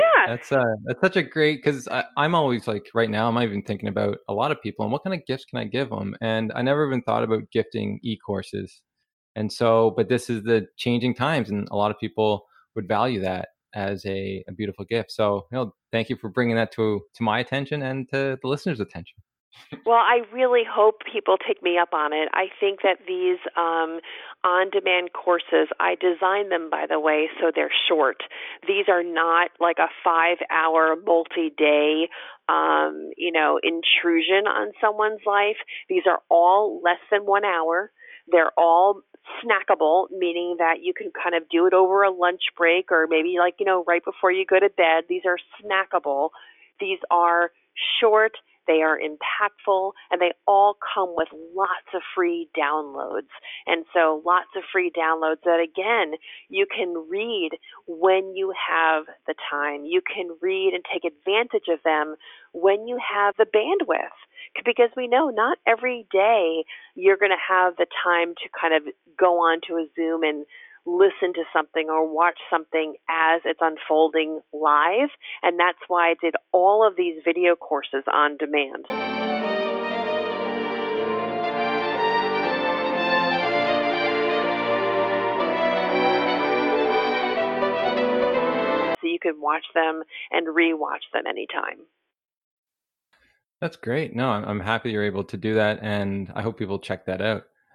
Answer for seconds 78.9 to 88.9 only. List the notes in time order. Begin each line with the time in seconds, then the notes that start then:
Already playing: C4
78.90 F#1 F#2 A3 A4 D5 G5
79.28 F#5
79.42 G1 G2 G3 A#3 A#4 D#5
79.67 D5
79.80 D#5
79.93 D3 F5
80.06 D#5
80.30 D5
80.43 G4 A#4 D5
80.69 G4
80.94 A1 A2 F4 D5
81.22 F5
81.44 A#1 A#2 D3 D4 F4 F5
81.56 G5
81.83 A5
81.95 G1 G2 D3 G4 A#4 A#5
82.34 G5
82.43 F1 F2 F3 A4 C5 A5
82.83 A#5
82.94 A1 A2 F3 C4 F4 A5
83.31 G5
83.43 A#1 A#2 D3 D4 F4 D5 F5
83.68 D#5
83.82 F5
83.92 D3 D5 G5
84.04 F5
84.30 D#5
84.42 F3 A#4 D5
84.68 G3
84.93 A#4
85.40 B1 B2 F#3 B3 E4 D5
85.53 E5
85.77 F#5
85.90 D4 E4 B4 G5
86.27 F#5
86.39 D3 D4 G5
86.76 A5
86.87 B3 F#4 B4 G5
87.24 F#5
87.36 E1 E2 G3 B3 G4 B4 E5
87.62 D5
87.74 E5
87.85 D2 F#3 B4 D5 F#5
87.97 E5
88.21 D5
88.34 C2 E3 C4 A4 C5 E5
88.41 B4
88.48 C5
88.61 D4
88.86 E3 E4 G4 E5